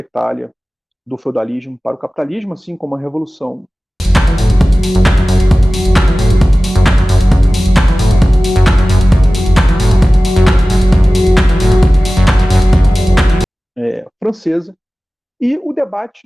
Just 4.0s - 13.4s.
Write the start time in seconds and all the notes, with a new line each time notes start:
Already playing: E2 F#3 F#4
4.05 F#1, closed hi-hat
4.16 F#2, kick, clap, closed hi-hat
4.27 F#1 E3, closed hi-hat
4.38 F#1 A2, open hi-hat
4.50 F#1 F#2, closed hi-hat
4.61 F#1, kick, closed hi-hat
4.72 F#1, closed hi-hat
4.83 open hi-hat
4.95 F#1 F#2, closed hi-hat
5.06 A2, kick, clap
5.17 F#1 F#2, closed hi-hat
5.28 F#1 F#2, open hi-hat
5.40 F#1, closed hi-hat
5.51 F#2, kick, closed hi-hat
5.63 F#1 G#2, closed hi-hat
5.74 E2, open hi-hat
5.85 F#1, closed hi-hat
5.96 F#2, kick, clap, closed hi-hat
6.08 F#1 E3, closed hi-hat
6.19 F#1 A2, open hi-hat
6.30 F#1 F#2, closed hi-hat
6.41 F#1, kick, closed hi-hat
6.53 F#1, closed hi-hat
6.64 open hi-hat
6.75 F#1 F#2, closed hi-hat
6.86 A2, kick, clap
6.98 F#1 F#2, closed hi-hat
7.09 F#1 F#2, open hi-hat
7.21 F#1, closed hi-hat
7.32 F#2, kick, closed hi-hat
7.43 F#1 G#2, closed hi-hat
7.54 E2, open hi-hat
7.66 F#1, closed hi-hat
7.77 F#2, kick, clap, closed hi-hat
7.88 F#1 E3, closed hi-hat
7.99 F#1 A2, open hi-hat
8.11 F#1 F#2, closed hi-hat
8.22 F#1, kick, closed hi-hat
8.33 F#1, closed hi-hat
8.44 open hi-hat
8.56 F#1 F#2, closed hi-hat
8.67 A2, kick, clap
8.78 F#1 F#2, closed hi-hat
8.89 F#1 F#2, open hi-hat
9.01 F#1, closed hi-hat
9.12 F#2, kick, closed hi-hat
9.24 F#1 G#2, closed hi-hat
9.35 E2, open hi-hat
9.46 F#1, closed hi-hat
9.57 F#2, kick, clap, closed hi-hat
9.69 F#1 E3, closed hi-hat
9.80 F#1 A2, open hi-hat
9.91 F#1 F#2, closed hi-hat
10.02 F#1, kick, closed hi-hat
10.14 F#1, closed hi-hat
10.25 open hi-hat
10.36 F#1 F#2, closed hi-hat
10.47 F#3, kick, clap
10.59 F#1 F#2, closed hi-hat
10.70 F#1 G#2, open hi-hat
10.81 F#1, closed hi-hat
10.92 F#2, kick, closed hi-hat
11.04 F#1 G#2, closed hi-hat
11.15 E2, open hi-hat
11.27 F#1, closed hi-hat
11.38 F#2, kick, clap, closed hi-hat
11.49 F#1 E3, closed hi-hat
11.60 F#1 A2, open hi-hat
11.72 F#1 F#2, closed hi-hat
11.83 F#1, kick, closed hi-hat
11.94 F#1, closed hi-hat
12.05 open hi-hat
12.17 F#1 F#2, closed hi-hat
12.28 A2, kick, clap
12.39 F#1 F#2, closed hi-hat
12.50 F#1 F#2, open hi-hat
12.62 F#1, closed hi-hat
12.73 F#2, kick, closed hi-hat
12.84 F#1 G#2, closed hi-hat
12.95 E2, open hi-hat
13.07 F#1, closed hi-hat
13.18 F#2, kick, clap, closed hi-hat
13.30 F#1 E3, closed hi-hat
13.41 F#1 A2, open hi-hat